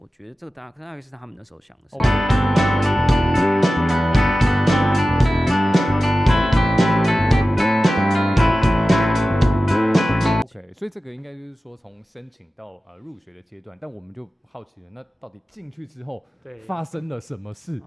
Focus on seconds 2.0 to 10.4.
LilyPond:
<<
  \new Staff \with { instrumentName = "Clean electric guitar" } { \time 4/4 \key a \minor \tempo 4 = 114 <g b d' a'>8 <b d' a'>8 <g b d' a'>8 <b d' a'>4 <b d' a'>8 <g b d' a'>4 | <g b d' a'>8 <b d' a'>8 <g b d' a'>8 <b d' a'>4 <b d' a'>8 <g b d' a'>4 | <a, a c' e' b'>8 <c' e' b'>8 <a, a c' e' b'>8 <c' e' b'>4 <c' e' b'>8 <a c' e' b'>4 | <a, a c' e' b'>8 <c' e' b'>8 <a, a c' e' b'>8 <c' e' b'>4 <c' e' b'>8 <a c' e' b'>4 | }
  \new Staff \with { instrumentName = "Clean electric guitar" } { \time 4/4 \key a \minor b8 c'8 c'8 d'8 d'4. b8 | b8 b8 c'8 d'8 e'8 d'4 d'8 | e'8 g'4 a'8 g'8 a'8 g'8 f'8 | e'2. r8 a8 | }
  \new Staff \with { instrumentName = "Picked electric bass" } { \clef bass \time 4/4 \key a \minor g,,16 r16 g,,8 g,,8. e,,8. g,8 r16 e,8. | g,,16 r16 g,,8 g,,8. e,,8. g,8 r16 g,,8. | a,,16 r16 a,,8 a,,8. g,,8. a,8 r16 g,8. | a,,16 r16 a,,8 a,,8. g,,8. a,8 r16 a,,8. | }
  \new DrumStaff \with { instrumentName = "Drums" } \drummode { \time 4/4 <hh bd>8 <hh bd>8 <hh sn>8 hh8 <hh bd>8 hh8 <hh sn>8 hh8 | <hh bd>8 <hh bd>8 <hh sn>8 hh8 <hh bd>8 hh8 <hh sn>8 hh8 | <hh bd>8 <hh bd>8 <hh sn>8 hh8 <hh bd>8 hh8 <hh sn>8 hh8 | <hh bd>8 <hh bd>8 <hh sn>8 hh8 <hh bd>8 hh8 <hh sn>8 <hh sn>8 | }
>>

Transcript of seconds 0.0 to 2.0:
我觉得这个大大概是他们那时候想的事情。